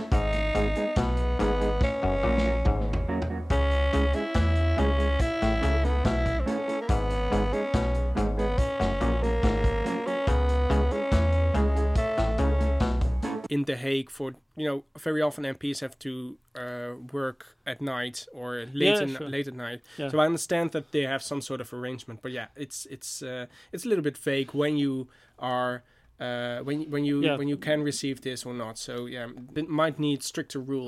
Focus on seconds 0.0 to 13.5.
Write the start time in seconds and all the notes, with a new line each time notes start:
0.12 G#1 G#2 D#4, kick, closed hi-hat
0.33 closed hi-hat
0.54 G#1 G#2 G#3 B3 D#4 G#4, closed hi-hat
0.75 G#3 B3 D#4 G#4, closed hi-hat
0.96 B1 B2 B3, kick, snare, closed hi-hat
1.17 closed hi-hat
1.39 G#1 G#2 G#3 B3 D#4 G#4, closed hi-hat
1.60 G#3 B3 D#4 G#4, closed hi-hat
1.81 C#4, kick, snare
2.03 F#1 F#2
2.23 A#1 A#2 F#3 A#3 C#4 F#4
2.38 snare
2.45 F#3 A#3 C#4 F#4
2.65 G#1 G#2, kick, mid tom
2.93 floor tom
3.08 F#3 A#3 C#4 F#4
3.22 floor tom
3.30 F#3 A#3 C#4 F#4
3.50 C#2 C#3 C#4, kick, closed hi-hat
3.71 closed hi-hat
3.93 C#2 C#3 G#3 C#4 E4 G#4, closed hi-hat
4.13 G#3 C#4 E4 G#4, closed hi-hat
4.34 E2 E3, kick, snare, closed hi-hat
4.55 closed hi-hat
4.77 C#2 C#3 G#3 C#4 E4 G#4, closed hi-hat
4.98 G#3 C#4 E4 G#4, closed hi-hat
5.19 E4, kick, closed hi-hat
5.42 A1 A2, snare, closed hi-hat
5.61 C#2 C#3 A3 C#4 E4 A4, closed hi-hat
5.83 A3 B3 C#4 E4 A4, closed hi-hat
6.05 B1 B2 E4, kick, snare, closed hi-hat
6.26 kick, closed hi-hat
6.40 C4
6.46 A3 C#4 E4 A4, closed hi-hat
6.68 A3 C#4 E4 A4, closed hi-hat
6.82 A#3
6.89 G#1 G#2 B3, kick, closed hi-hat
7.10 closed hi-hat
7.30 G#1 G#2 G#3 B3 D#4 G#4, closed hi-hat
7.53 G#3 B3 C#4 D#4 G#4, closed hi-hat
7.74 B1 B2, kick, snare, closed hi-hat
7.94 closed hi-hat
8.15 G#1 G#2 G#3 B3 D#4 G#4, closed hi-hat
8.37 G#3 B3 D#4 G#4, closed hi-hat
8.58 C#4, kick, closed hi-hat
8.80 F#1 F#2, snare, closed hi-hat
9.00 A#1 A#2 F#3 A#3 C#4 F#4, closed hi-hat
9.22 F#3 A#3 C#4 F#4, closed hi-hat
9.43 G#1 G#2, kick, snare, closed hi-hat
9.64 kick, closed hi-hat
9.85 F#3 A#3 C#4 F#4, closed hi-hat
10.06 F#3 A#3 C#4 F#4, closed hi-hat
10.27 C#2 C#3 B3, kick, closed hi-hat
10.49 closed hi-hat
10.69 C#2 C#3 G#3 C#4 E4 G#4, closed hi-hat
10.91 G#3 C#4 E4 G#4, closed hi-hat
11.12 E2 E3, kick, snare, closed hi-hat
11.32 closed hi-hat
11.53 C#2 C#3 G#3 C#4 E4 G#4, closed hi-hat
11.75 G#3 C#4 E4 G#4, closed hi-hat
11.95 A3, kick, closed hi-hat
12.17 A1 A2, snare, closed hi-hat
12.38 C#2 C#3 A3 C#4 E4 A4, closed hi-hat
12.59 A3 C#4 E4 A4, closed hi-hat
12.80 B1 B2, kick, snare, closed hi-hat
13.01 kick, closed hi-hat
13.22 A3 C#4 E4 A4, closed hi-hat
13.44 A4, closed hi-hat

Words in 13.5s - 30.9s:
in The Hague. For you know, very often MPs have to uh, work at night or late Yeah, in, sure. late at night. Yeah. So I understand that they have some sort of arrangement, but yeah, it's it's uh, it's a little bit vague when you are uh, when when you Yeah. when you can receive this or not. So yeah, it might need stricter rules.